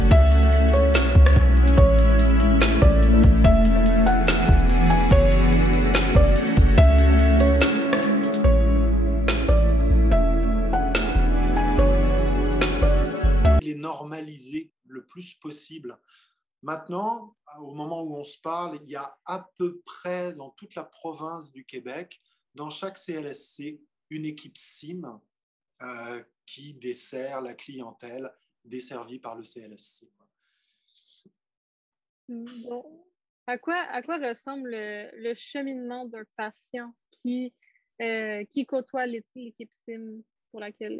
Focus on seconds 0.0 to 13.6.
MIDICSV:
0, 0, Header, 1, 5, 480
1, 0, Start_track
1, 0, Key_signature, 3, "major"
1, 0, Tempo, 416667
1, 127, Time_signature, 4, 2, 24, 8
1, 15659, End_track
2, 0, Start_track
2, 0, Title_t, "Felt piano"
2, 0, Program_c, 0, 0
2, 129, Note_on_c, 0, 76, 116
2, 805, Note_off_c, 0, 76, 0
2, 845, Note_on_c, 0, 73, 86
2, 2000, Note_off_c, 0, 73, 0
2, 2043, Note_on_c, 0, 73, 101
2, 2496, Note_off_c, 0, 73, 0
2, 3246, Note_on_c, 0, 74, 91
2, 3475, Note_off_c, 0, 74, 0
2, 3967, Note_on_c, 0, 76, 106
2, 4644, Note_off_c, 0, 76, 0
2, 4681, Note_on_c, 0, 78, 75
2, 5598, Note_off_c, 0, 78, 0
2, 5645, Note_on_c, 0, 80, 80
2, 5874, Note_off_c, 0, 80, 0
2, 5898, Note_on_c, 0, 73, 105
2, 6344, Note_off_c, 0, 73, 0
2, 7099, Note_on_c, 0, 74, 88
2, 7321, Note_off_c, 0, 74, 0
2, 7806, Note_on_c, 0, 76, 122
2, 8484, Note_off_c, 0, 76, 0
2, 8527, Note_on_c, 0, 73, 83
2, 9681, Note_off_c, 0, 73, 0
2, 9725, Note_on_c, 0, 73, 93
2, 10177, Note_off_c, 0, 73, 0
2, 10927, Note_on_c, 0, 74, 85
2, 11155, Note_off_c, 0, 74, 0
2, 11652, Note_on_c, 0, 76, 97
2, 12326, Note_off_c, 0, 76, 0
2, 12362, Note_on_c, 0, 78, 73
2, 13279, Note_off_c, 0, 78, 0
2, 13324, Note_on_c, 0, 80, 77
2, 13553, Note_off_c, 0, 80, 0
2, 13577, Note_on_c, 0, 73, 92
2, 14024, Note_off_c, 0, 73, 0
2, 14774, Note_on_c, 0, 74, 81
2, 14999, Note_off_c, 0, 74, 0
2, 15491, Note_on_c, 0, 76, 110
2, 15659, Note_off_c, 0, 76, 0
2, 15659, End_track
3, 0, Start_track
3, 0, Title_t, "Ambient pad"
3, 0, Program_c, 1, 92
3, 127, Note_on_c, 1, 61, 72
3, 129, Note_on_c, 1, 56, 83
3, 129, Note_on_c, 1, 64, 91
3, 2029, Note_off_c, 1, 56, 0
3, 2047, Note_on_c, 1, 57, 76
3, 3929, Note_off_c, 1, 61, 0
3, 3929, Note_off_c, 1, 64, 0
3, 3948, Note_off_c, 1, 57, 0
3, 3967, Note_on_c, 1, 52, 82
3, 3967, Note_on_c, 1, 59, 76
3, 3967, Note_on_c, 1, 62, 71
3, 3967, Note_on_c, 1, 68, 90
3, 3968, Note_on_c, 1, 66, 71
3, 5868, Note_off_c, 1, 52, 0
3, 5868, Note_off_c, 1, 59, 0
3, 5868, Note_off_c, 1, 62, 0
3, 5868, Note_off_c, 1, 68, 0
3, 5887, Note_on_c, 1, 57, 81
3, 5889, Note_on_c, 1, 61, 74
3, 7769, Note_off_c, 1, 66, 0
3, 7788, Note_off_c, 1, 57, 0
3, 7806, Note_on_c, 1, 56, 78
3, 7808, Note_on_c, 1, 64, 86
3, 9690, Note_off_c, 1, 61, 0
3, 9707, Note_off_c, 1, 56, 0
3, 9708, Note_off_c, 1, 64, 0
3, 9727, Note_on_c, 1, 57, 77
3, 9727, Note_on_c, 1, 61, 69
3, 9727, Note_on_c, 1, 64, 85
3, 11628, Note_off_c, 1, 57, 0
3, 11628, Note_off_c, 1, 61, 0
3, 11628, Note_off_c, 1, 64, 0
3, 11648, Note_on_c, 1, 66, 70
3, 11649, Note_on_c, 1, 52, 79
3, 11649, Note_on_c, 1, 62, 68
3, 11649, Note_on_c, 1, 68, 87
3, 11650, Note_on_c, 1, 59, 72
3, 13549, Note_off_c, 1, 52, 0
3, 13549, Note_off_c, 1, 59, 0
3, 13549, Note_off_c, 1, 62, 0
3, 13549, Note_off_c, 1, 68, 0
3, 13566, Note_on_c, 1, 57, 80
3, 13568, Note_on_c, 1, 61, 74
3, 15449, Note_off_c, 1, 66, 0
3, 15467, Note_off_c, 1, 57, 0
3, 15659, Note_off_c, 1, 61, 0
3, 15659, End_track
4, 0, Start_track
4, 0, Title_t, "808-style bass"
4, 0, Program_c, 2, 38
4, 0, Note_on_c, 2, 30, 109
4, 119, Note_off_c, 2, 30, 0
4, 128, Note_on_c, 2, 37, 105
4, 1088, Note_on_c, 2, 35, 106
4, 1105, Note_off_c, 2, 37, 0
4, 1316, Note_off_c, 2, 35, 0
4, 1328, Note_on_c, 2, 37, 107
4, 1558, Note_off_c, 2, 37, 0
4, 1569, Note_on_c, 2, 35, 110
4, 2029, Note_off_c, 2, 35, 0
4, 2048, Note_on_c, 2, 33, 116
4, 3202, Note_off_c, 2, 33, 0
4, 3247, Note_on_c, 2, 33, 106
4, 3708, Note_off_c, 2, 33, 0
4, 3730, Note_on_c, 2, 33, 106
4, 3959, Note_off_c, 2, 33, 0
4, 3968, Note_on_c, 2, 28, 108
4, 5122, Note_off_c, 2, 28, 0
4, 5167, Note_on_c, 2, 28, 109
4, 5858, Note_off_c, 2, 28, 0
4, 5887, Note_on_c, 2, 30, 110
4, 7041, Note_off_c, 2, 30, 0
4, 7086, Note_on_c, 2, 30, 109
4, 7317, Note_off_c, 2, 30, 0
4, 7570, Note_on_c, 2, 30, 106
4, 7799, Note_off_c, 2, 30, 0
4, 7808, Note_on_c, 2, 37, 109
4, 8767, Note_off_c, 2, 37, 0
4, 9728, Note_on_c, 2, 33, 107
4, 10881, Note_off_c, 2, 33, 0
4, 10928, Note_on_c, 2, 33, 102
4, 11389, Note_off_c, 2, 33, 0
4, 11407, Note_on_c, 2, 33, 103
4, 11638, Note_off_c, 2, 33, 0
4, 11647, Note_on_c, 2, 28, 107
4, 12801, Note_off_c, 2, 28, 0
4, 12847, Note_on_c, 2, 28, 101
4, 13538, Note_off_c, 2, 28, 0
4, 13567, Note_on_c, 2, 30, 104
4, 14721, Note_off_c, 2, 30, 0
4, 14765, Note_on_c, 2, 30, 101
4, 14996, Note_off_c, 2, 30, 0
4, 15245, Note_on_c, 2, 30, 102
4, 15477, Note_off_c, 2, 30, 0
4, 15486, Note_on_c, 2, 37, 104
4, 15659, Note_off_c, 2, 37, 0
4, 15659, End_track
5, 0, Start_track
5, 0, Title_t, "Drums"
5, 127, Note_on_c, 9, 36, 118
5, 127, Note_on_c, 9, 42, 64
5, 242, Note_off_c, 9, 36, 0
5, 242, Note_off_c, 9, 42, 0
5, 368, Note_on_c, 9, 42, 77
5, 483, Note_off_c, 9, 42, 0
5, 607, Note_on_c, 9, 42, 65
5, 722, Note_off_c, 9, 42, 0
5, 847, Note_on_c, 9, 42, 68
5, 963, Note_off_c, 9, 42, 0
5, 1085, Note_on_c, 9, 42, 80
5, 1095, Note_on_c, 9, 38, 120
5, 1201, Note_off_c, 9, 42, 0
5, 1210, Note_off_c, 9, 38, 0
5, 1328, Note_on_c, 9, 36, 99
5, 1443, Note_off_c, 9, 36, 0
5, 1456, Note_on_c, 9, 37, 94
5, 1567, Note_on_c, 9, 42, 71
5, 1569, Note_on_c, 9, 36, 92
5, 1571, Note_off_c, 9, 37, 0
5, 1682, Note_off_c, 9, 42, 0
5, 1684, Note_off_c, 9, 36, 0
5, 1809, Note_on_c, 9, 42, 42
5, 1925, Note_off_c, 9, 42, 0
5, 1929, Note_on_c, 9, 42, 72
5, 2044, Note_off_c, 9, 42, 0
5, 2048, Note_on_c, 9, 36, 114
5, 2048, Note_on_c, 9, 42, 66
5, 2163, Note_off_c, 9, 42, 0
5, 2164, Note_off_c, 9, 36, 0
5, 2289, Note_on_c, 9, 42, 79
5, 2404, Note_off_c, 9, 42, 0
5, 2527, Note_on_c, 9, 42, 66
5, 2642, Note_off_c, 9, 42, 0
5, 2767, Note_on_c, 9, 42, 63
5, 2882, Note_off_c, 9, 42, 0
5, 3004, Note_on_c, 9, 42, 79
5, 3014, Note_on_c, 9, 38, 119
5, 3119, Note_off_c, 9, 42, 0
5, 3129, Note_off_c, 9, 38, 0
5, 3247, Note_on_c, 9, 36, 103
5, 3362, Note_off_c, 9, 36, 0
5, 3486, Note_on_c, 9, 42, 73
5, 3601, Note_off_c, 9, 42, 0
5, 3727, Note_on_c, 9, 42, 69
5, 3730, Note_on_c, 9, 36, 94
5, 3842, Note_off_c, 9, 42, 0
5, 3846, Note_off_c, 9, 36, 0
5, 3967, Note_on_c, 9, 42, 67
5, 3968, Note_on_c, 9, 36, 110
5, 4082, Note_off_c, 9, 42, 0
5, 4083, Note_off_c, 9, 36, 0
5, 4208, Note_on_c, 9, 42, 78
5, 4323, Note_off_c, 9, 42, 0
5, 4447, Note_on_c, 9, 42, 67
5, 4562, Note_off_c, 9, 42, 0
5, 4686, Note_on_c, 9, 42, 67
5, 4802, Note_off_c, 9, 42, 0
5, 4924, Note_on_c, 9, 42, 82
5, 4934, Note_on_c, 9, 38, 113
5, 5039, Note_off_c, 9, 42, 0
5, 5049, Note_off_c, 9, 38, 0
5, 5167, Note_on_c, 9, 36, 104
5, 5282, Note_off_c, 9, 36, 0
5, 5409, Note_on_c, 9, 42, 72
5, 5524, Note_off_c, 9, 42, 0
5, 5649, Note_on_c, 9, 42, 68
5, 5764, Note_off_c, 9, 42, 0
5, 5887, Note_on_c, 9, 42, 65
5, 5888, Note_on_c, 9, 36, 115
5, 6002, Note_off_c, 9, 42, 0
5, 6003, Note_off_c, 9, 36, 0
5, 6127, Note_on_c, 9, 42, 81
5, 6242, Note_off_c, 9, 42, 0
5, 6366, Note_on_c, 9, 42, 68
5, 6481, Note_off_c, 9, 42, 0
5, 6606, Note_on_c, 9, 42, 67
5, 6721, Note_off_c, 9, 42, 0
5, 6842, Note_on_c, 9, 42, 83
5, 6852, Note_on_c, 9, 38, 113
5, 6957, Note_off_c, 9, 42, 0
5, 6967, Note_off_c, 9, 38, 0
5, 7087, Note_on_c, 9, 36, 100
5, 7202, Note_off_c, 9, 36, 0
5, 7326, Note_on_c, 9, 42, 74
5, 7442, Note_off_c, 9, 42, 0
5, 7568, Note_on_c, 9, 42, 69
5, 7571, Note_on_c, 9, 36, 97
5, 7683, Note_off_c, 9, 42, 0
5, 7686, Note_off_c, 9, 36, 0
5, 7807, Note_on_c, 9, 36, 111
5, 7807, Note_on_c, 9, 42, 65
5, 7922, Note_off_c, 9, 42, 0
5, 7923, Note_off_c, 9, 36, 0
5, 8046, Note_on_c, 9, 42, 77
5, 8162, Note_off_c, 9, 42, 0
5, 8286, Note_on_c, 9, 42, 68
5, 8401, Note_off_c, 9, 42, 0
5, 8526, Note_on_c, 9, 42, 65
5, 8641, Note_off_c, 9, 42, 0
5, 8763, Note_on_c, 9, 42, 78
5, 8773, Note_on_c, 9, 38, 120
5, 8879, Note_off_c, 9, 42, 0
5, 8888, Note_off_c, 9, 38, 0
5, 9134, Note_on_c, 9, 37, 97
5, 9247, Note_on_c, 9, 42, 73
5, 9249, Note_off_c, 9, 37, 0
5, 9362, Note_off_c, 9, 42, 0
5, 9488, Note_on_c, 9, 42, 41
5, 9603, Note_off_c, 9, 42, 0
5, 9607, Note_on_c, 9, 42, 69
5, 9722, Note_off_c, 9, 42, 0
5, 10694, Note_on_c, 9, 38, 108
5, 10809, Note_off_c, 9, 38, 0
5, 12612, Note_on_c, 9, 38, 110
5, 12728, Note_off_c, 9, 38, 0
5, 14532, Note_on_c, 9, 38, 112
5, 14647, Note_off_c, 9, 38, 0
5, 15659, End_track
0, 0, End_of_file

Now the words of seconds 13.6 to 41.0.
de les normaliser le plus possible. Maintenant, au moment où on se parle, il y a à peu près dans toute la province du Québec, dans chaque CLSC, une équipe SIM euh, qui dessert la clientèle desservie par le CLSC. Bon. À quoi, à quoi ressemble le, cheminement d'un patient qui, euh, qui côtoie l'équipe SIM pour laquelle